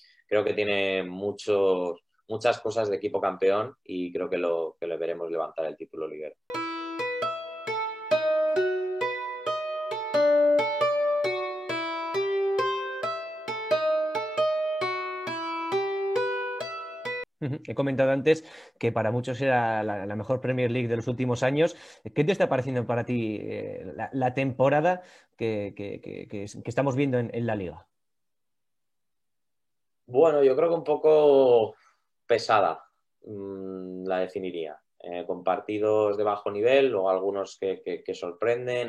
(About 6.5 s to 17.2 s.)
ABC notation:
X:1
M:4/4
L:1/8
Q:1/4=134
K:Em
V:1 name="Cuban tres"
E2 B e2 A2 ^D- | ^D F2 B2 ^d2 A | D2 A d2 F2 E- | E G2 c2 e2 A |
^D2 A ^d2 F2 E- | E G2 B2 e2 B |]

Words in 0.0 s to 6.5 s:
Creo que tiene muchos, muchas cosas de equipo campeón y creo que lo, que le veremos levantar el título liguero.